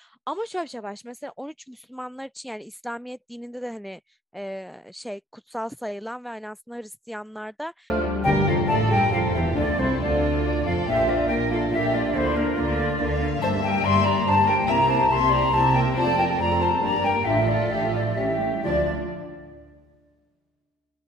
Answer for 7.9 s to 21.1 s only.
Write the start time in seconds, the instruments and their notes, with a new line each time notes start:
Already playing: double bass section D2, cello section D2, viola section D3 F3, bassoon F3, violin section A3 F4 D5, french horn section A3, clarinet A4, flute section F6
8.02 french horn section G3
8.24 double bass section G1, cello section G2, timpani D3, french horn section G3, violin section G4 A#4, viola section G4, flute section G5
8.47 double bass section F1, cello section F2, french horn section F3, viola section F4, violin section A4, flute section F5
8.68 double bass section A1, cello section A2, french horn section A3, violin section F4 D5, viola section A4, flute section A5
8.89 double bass section G1, cello section G2, french horn section G3, viola section G4, flute section G5
8.93 violin section A#4
9.11 double bass section F1, cello section F2, french horn section F3, viola section F4, violin section A4, flute section F5
9.34 double bass section E1, cello section E2, french horn section E3, viola section E4, violin section G4, flute section E5
9.55 cello section D2, double bass section D2, french horn section D3, viola section D4, violin section F4 A4, flute section D5
9.78 cello section C2, double bass section C2, french horn section C3, viola section C4, violin section E4, flute section C5
10.00 double bass section D2, cello section D2, french horn section D3, viola section D4, violin section F4, flute section D5
10.45 violin section D5
10.65 double bass section F1, cello section F2, french horn section F3, viola section F4, violin section A4, flute section F5
10.86 double bass section A#1, cello section A#2, viola section A#3 F4, french horn section A#3 D4, violin section G4 C5, flute section E5
11.07 viola section A#3 F4, violin section F4, flute section D5
11.28 double bass section A#1, cello section A#2, viola section A#3 F4, violin section A#4, flute section G5
11.51 viola section A#3 F4, violin section A4, flute section F5
11.71 double bass section A#1, cello section A#2, viola section A#3 F4, violin section G4, flute section E5
11.93 viola section A#3 F4, violin section F4, flute section D5
12.14 double bass section D2, cello section D3, viola section A#3 D4, violin section E4 F4, flute section C5
12.36 viola section A#3 D4, violin section D4, flute section A#4
12.56 double bass section D2, cello section D3, viola section A#3 D4, violin section F4, flute section D5
12.78 viola section A#3 D4
12.99 double bass section D2, cello section D3, viola section A#3 D4, violin section F5
13.21 viola section A#3 D4
13.41 double bass section G1, cello section G2, viola section G3 D4, french horn section A#3 D4, violin section C5 E5, flute section A5
13.52 viola section A#3 G4
13.62 viola section G3 D4, violin section A#4, flute section G5
13.74 viola section A#3 G4
13.83 double bass section G1, cello section G2, viola section G3 D4, violin section D5 E5, flute section C6
13.95 viola section A#3 G4
14.06 viola section G3 D4, violin section D5, flute section A#5
14.16 viola section A#3 G4
14.25 double bass section G1, cello section G2, viola section G3 D4, violin section C5, flute section A5
14.37 viola section A#3 G4
14.46 viola section G3 D4, violin section A#4, flute section G5
14.59 viola section A#3 G4
14.67 double bass section C2, cello section C3, viola section A#3 E4, french horn section C4 E4, violin section A#4 E5, flute section A#5
14.79 viola section C4 G4
14.88 viola section A#3 E4, violin section C5, flute section A5
15.00 viola section C4 G4
15.09 double bass section C2, cello section C3, viola section A#3 E4, violin section G4 E5, flute section C6
15.21 viola section C4 G4
15.30 viola section A#3 E4, violin section D5, flute section A#5
15.41 viola section C4 G4
15.51 double bass section C2, cello section C3, viola section A#3 E4, violin section C5 E5, flute section A5
15.63 viola section C4 G4
15.73 viola section A#3 E4, violin section A#4, flute section G5
15.85 viola section C4 G4
15.94 double bass section F1, cello section F2, viola section A3 F4, french horn section C4 F4, violin section C5 D5, flute section A5
16.06 viola section C4 A4
16.16 viola section A3 F4, violin section A#4, flute section G5
16.28 viola section C4 A4
16.38 double bass section F1, cello section F2, viola section A3 F4, violin section C5 D5, flute section A#5
16.50 viola section C4 A4
16.61 viola section A3 F4, violin section C5, flute section A5
16.71 viola section C4 A4
16.81 double bass section G1, cello section G2, viola section A#3 D4, french horn section D4 G4, violin section A#4 D5, flute section A#5
16.92 viola section G3 A#3
17.03 viola section A#3 D4, violin section A#4, flute section G5
17.15 viola section G3 A#3
17.25 double bass section A1, cello section A2, viola section D3 D4, french horn section D4 F4, violin section G4 A4, flute section E5
17.36 viola section F3 F4
17.47 viola section D3 D4, violin section F4, flute section D5
17.59 viola section F3 F4
17.70 double bass section A1, cello section A2, viola section D3 D4, violin section G4, flute section E5
17.81 viola section F3 F4
17.92 viola section D3 D4, violin section F4, flute section D5
18.05 viola section F3 F4
18.16 double bass section A1, cello section A2, viola section A3 C#4, french horn section C#4 G4, violin section G4 C#5, flute section E5
18.28 viola section G3 E4
18.40 viola section A3 C#4
18.52 viola section G3 E4
18.64 double bass section D2, cello section D2, timpani D3, viola section F3 D4, french horn section D4 F4, violin section D4 D5, flute section D5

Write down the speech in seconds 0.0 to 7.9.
Ama şöyle bir şey var. Mesela 13 Müslümanlar için yani İslamiyet dininde de hani e, şey kutsal sayılan ve hani aslında Hristiyanlarda